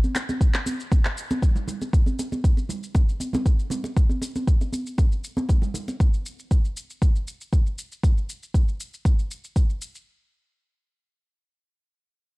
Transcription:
0.04 high conga medium
0.04 shaker soft
0.15 clap medium
0.15 muted conga soft
0.15 shaker medium
0.29 high conga medium
0.29 shaker soft
0.41 kick loud
0.41 shaker medium
0.54 clap medium
0.54 muted conga soft
0.54 shaker soft
0.66 high conga medium
0.66 shaker medium
0.80 shaker soft
0.92 kick loud
0.92 muted conga soft
0.92 shaker medium
1.05 clap medium
1.05 shaker soft
1.17 shaker medium
1.31 high conga loud
1.31 shaker soft
1.42 kick medium
1.42 muted conga soft
1.42 low conga medium
1.42 shaker medium
1.56 low conga medium
1.56 shaker soft
1.68 low conga medium
1.68 shaker medium
1.82 muted conga soft
1.82 shaker soft
1.93 kick loud
1.93 shaker soft
2.06 high conga medium
2.06 shaker soft
2.19 muted conga soft
2.19 shaker medium
2.32 high conga medium
2.32 shaker soft
2.44 kick loud
2.44 shaker soft
2.57 muted conga soft
2.57 shaker soft
2.69 low conga medium
2.69 shaker medium
2.83 shaker soft
2.95 kick loud
2.95 muted conga soft
2.95 shaker medium
3.09 shaker soft
3.20 high conga medium
3.20 shaker medium
3.33 high conga loud
3.33 low conga medium
3.33 shaker soft
3.46 kick medium
3.46 muted conga soft
3.46 shaker soft
3.59 shaker soft
3.70 high conga medium
3.70 low conga medium
3.70 shaker medium
3.84 muted conga soft
3.84 shaker soft
3.97 kick loud
3.97 shaker soft
4.09 high conga medium
4.09 shaker soft
4.22 muted conga soft
4.22 shaker medium
4.36 high conga medium
4.36 shaker soft
4.47 kick loud
4.47 shaker soft
4.61 muted conga soft
4.61 shaker soft
4.73 high conga medium
4.73 shaker medium
4.87 shaker soft
4.98 kick loud
4.98 muted conga soft
4.98 shaker soft
5.12 shaker soft
5.24 shaker medium
5.37 high conga medium
5.37 shaker soft
5.49 kick medium
5.49 muted conga soft
5.49 low conga medium
5.49 shaker soft
5.62 low conga medium
5.62 shaker soft
5.74 low conga medium
5.74 shaker medium
5.88 muted conga soft
5.88 shaker soft
6.00 kick loud
6.00 shaker soft
6.14 shaker soft
6.26 shaker medium
6.39 shaker soft
6.51 kick medium
6.51 shaker soft
6.65 shaker soft
6.77 shaker medium
6.90 shaker soft
7.02 kick loud
7.02 shaker soft
7.16 shaker soft
7.28 shaker medium
7.41 shaker soft
7.53 kick medium
7.53 shaker soft
7.66 shaker soft
7.78 shaker medium
7.92 shaker soft
8.03 kick loud
8.03 shaker soft
8.18 shaker soft
8.29 shaker medium
8.43 shaker soft
8.54 kick loud
8.54 shaker soft
8.68 shaker soft
8.80 shaker medium
8.94 shaker soft
9.05 kick loud
9.05 shaker soft
9.19 shaker soft
9.31 shaker medium
9.44 shaker soft
9.56 kick medium
9.56 shaker soft
9.70 shaker soft
9.82 shaker medium
9.95 shaker soft

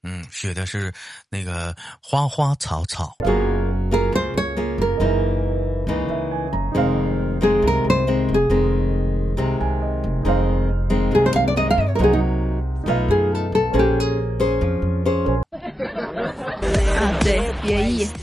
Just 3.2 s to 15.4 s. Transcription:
3.22 4.08 F#1 medium
3.22 4.11 F#3 soft
3.22 4.96 G#4 medium
3.22 4.95 F5 medium
3.26 3.69 A#3 medium
3.26 3.69 F4 medium
3.26 4.98 F#4 medium
3.26 3.70 G#4 medium
3.26 4.97 A#4 medium
3.91 4.53 A#3 medium
3.91 4.54 F4 medium
3.91 4.54 G#4 medium
3.91 4.13 A#4 medium
4.12 4.33 C#2 medium
4.12 4.98 C#3 medium
4.12 4.37 C5 loud
4.34 4.75 C#2 medium
4.34 4.77 C#5 medium
4.57 4.97 A#3 soft
4.57 4.97 F4 medium
4.57 4.97 G#4 medium
4.78 4.99 F#1 medium
4.78 6.51 A#4 medium
4.97 5.83 F#1 medium
4.97 5.85 F#2 medium
4.97 5.84 E3 medium
4.97 5.84 A#3 medium
4.97 6.71 G#4 soft
4.97 6.72 A#4 soft
4.97 6.70 D#5 soft
5.01 5.85 D#4 medium
5.01 6.73 E4 medium
5.87 6.08 C#2 medium
5.87 6.73 C#3 medium
5.87 6.47 E3 medium
5.87 6.47 A#3 medium
5.87 6.47 D#4 medium
6.09 6.50 C#2 medium
6.09 6.30 E5 medium
6.31 6.52 G#5 medium
6.53 6.73 F#1 medium
6.53 6.73 A#5 soft
6.72 7.58 F1 medium
6.72 7.60 F2 medium
6.72 7.37 D#3 soft
6.72 7.37 G#3 soft
6.72 10.19 D#4 medium
6.72 10.20 G#4 medium
6.76 7.37 C4 medium
6.76 10.21 C5 medium
6.76 10.22 F5 medium
7.41 8.03 D#3 medium
7.41 8.03 G#3 medium
7.41 8.03 C4 medium
7.41 7.64 G#4 medium
7.62 7.83 C2 medium
7.62 8.48 C3 medium
7.67 7.87 A#4 medium
7.84 8.25 C2 medium
7.90 8.32 C5 loud
8.07 8.35 D#3 medium
8.07 8.35 G#3 medium
8.07 8.35 C4 medium
8.29 8.49 F1 medium
8.34 9.80 G#4 medium
8.50 9.33 F1 medium
8.50 9.35 F2 medium
8.50 9.34 D#3 medium
8.50 9.34 G#3 medium
8.50 9.34 C4 medium
9.37 9.58 C2 loud
9.37 10.22 C3 medium
9.37 10.21 D#3 medium
9.37 10.21 G#3 soft
9.37 10.22 C4 medium
9.60 10.01 C2 medium
9.60 9.80 G#5 medium
9.82 10.22 D#5 medium
10.04 10.24 F1 medium
10.23 11.08 F1 medium
10.23 11.10 F2 soft
10.23 10.68 D#3 soft
10.23 10.69 G#3 soft
10.23 10.69 C4 medium
10.23 11.94 D#4 medium
10.23 11.96 G#4 medium
10.23 11.97 C5 soft
10.28 11.98 F5 medium
10.90 11.52 D#3 medium
10.90 11.52 G#3 medium
10.90 11.52 C4 medium
11.11 11.32 C2 medium
11.11 11.97 C3 medium
11.11 11.24 G#4 medium
11.26 11.35 C5 medium
11.34 11.74 C2 medium
11.34 11.45 F5 medium
11.48 11.57 D5 medium
11.56 11.84 D#3 soft
11.56 11.84 G#3 soft
11.56 11.84 C4 medium
11.56 11.67 D#5 medium
11.71 11.80 F5 medium
11.78 11.98 G2 medium
11.78 11.89 D#5 medium
11.89 11.94 C#5 medium
11.95 12.83 C2 medium
11.95 12.84 C3 medium
11.95 12.58 F#3 soft
11.95 12.58 A#3 medium
11.95 12.82 D#4 soft
11.95 12.01 A#4 medium
11.95 12.84 A#4 soft
12.00 12.58 D#4 medium
12.00 12.12 G#4 medium
12.00 12.85 C5 soft
12.00 12.86 F#5 medium
12.13 12.19 D#4 medium
12.84 13.07 B1 loud
12.84 13.72 B2 medium
12.84 13.71 D#4 medium
12.84 13.72 A4 medium
12.84 13.72 B4 medium
12.88 13.46 A3 medium
12.88 13.46 D#4 soft
12.88 13.46 F4 medium
12.88 13.73 F5 medium
13.08 13.49 F#2 medium
13.08 13.31 G#4 medium
13.35 13.54 A4 medium
13.52 13.73 B1 medium
13.52 13.75 A4 medium
13.72 14.57 A#1 medium
13.72 14.59 A#3 medium
13.72 15.23 C#4 soft
13.72 14.17 C#4 medium
13.72 14.17 G#4 soft
13.72 15.24 A#4 soft
13.72 14.18 C5 medium
13.72 15.24 C5 soft
13.77 14.00 G4 medium
13.77 15.25 G#5 medium
14.00 14.63 G#4 medium
14.40 15.02 C#4 medium
14.40 15.02 G#4 medium
14.40 15.02 C5 medium
14.61 14.82 F2 loud
14.61 15.43 F3 medium
14.82 15.23 F2 medium
15.05 15.33 C#4 medium
15.05 15.34 G#4 soft
15.05 15.34 C5 medium
15.25 15.43 A#1 medium
15.25 15.43 C#4 soft
15.25 15.43 A#4 soft
15.25 15.43 C5 soft
15.25 15.43 G#5 soft

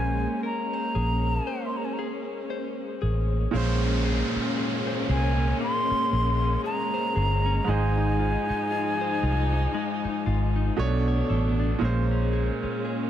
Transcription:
0.00 0.25 A#1 loud
0.00 3.50 G#3 medium
0.00 3.48 A#3 medium
0.00 3.50 A#3 medium
0.00 3.53 A#3 medium
0.00 3.50 C#4 medium
0.00 3.66 C#4 medium
0.00 3.52 C5 medium
0.00 1.86 F5 medium
0.00 0.44 G#5 loud
0.43 0.73 A#4 medium
0.43 1.68 A#5 medium
0.73 1.46 C5 medium
0.95 1.38 A#1 medium
0.95 1.98 G#4 medium
1.47 2.50 C5 medium
1.66 1.78 C6 medium
1.77 1.86 A#5 medium
1.85 1.95 G#5 medium
1.93 2.00 A#5 medium
1.99 3.01 G#4 medium
2.50 3.87 C5 medium
3.02 3.45 A1 medium
3.02 4.05 G#4 medium
3.51 4.21 A#1 loud
3.51 7.62 A#2 medium
3.51 7.63 G#3 medium
3.51 10.74 G#3 medium
3.51 5.60 A#3 medium
3.51 7.64 A#3 medium
3.51 7.64 C#4 medium
3.51 downlifter medium
3.57 7.65 C5 medium
3.84 4.34 C#4 medium
4.05 4.57 G#4 medium
4.35 5.38 C#4 medium
4.35 muted fingered electric bass stroke soft
4.57 5.09 G#4 medium
4.87 6.94 C5 medium
5.09 5.51 C2 loud
5.09 6.12 G#4 medium
5.09 5.58 G#5 medium
5.39 5.89 C#4 medium
5.61 7.67 A#3 medium
5.61 6.61 C6 loud
5.91 6.41 C#4 medium
5.91 muted fingered electric bass stroke soft
6.12 6.55 A#1 medium
6.12 6.64 G#4 medium
6.42 7.45 C#4 medium
6.64 7.15 G#4 medium
6.64 7.71 A#5 loud
6.94 9.01 C5 medium
7.16 7.58 G1 medium
7.16 8.19 G#4 medium
7.46 7.80 C#4 medium
7.65 8.35 G#1 loud
7.65 10.72 G#2 medium
7.65 10.75 F3 medium
7.65 10.73 G#3 medium
7.65 9.73 G#3 medium
7.65 10.75 D#4 medium
7.69 10.75 D#4 medium
7.69 10.75 C5 medium
7.69 10.79 G#5 loud
7.98 8.48 D#4 medium
8.19 8.70 F4 medium
8.49 9.51 D#4 medium
8.49 muted fingered electric bass stroke medium
8.71 9.21 F4 medium
9.01 10.90 C5 medium
9.23 9.65 C2 medium
9.23 10.25 F4 medium
9.53 10.03 D#4 medium
9.74 10.90 G#3 medium
10.04 10.55 D#4 medium
10.04 muted fingered electric bass stroke soft
10.26 10.69 G#1 medium
10.26 10.90 F4 medium
10.56 10.77 D#4 medium
10.77 11.20 B1 loud
10.77 11.81 B2 medium
10.77 11.81 A3 medium
10.77 11.80 A3 medium
10.77 11.81 B3 medium
10.77 11.80 B3 medium
10.77 11.80 D4 medium
10.77 11.82 D4 medium
10.77 11.82 C#5 loud
11.08 13.10 C#5 medium
11.29 11.72 A1 medium
11.29 11.93 A4 medium
11.60 11.93 D4 medium
11.79 12.48 A#1 loud
11.79 13.10 A#2 medium
11.79 13.10 G#3 medium
11.79 13.10 A#3 medium
11.79 13.10 C#4 medium
11.83 13.10 C#4 medium
11.83 13.10 C5 medium
12.11 12.62 C#4 medium
12.33 12.84 G#4 medium
12.63 13.10 C#4 medium
12.63 muted fingered electric bass stroke soft
12.85 13.10 G#4 medium

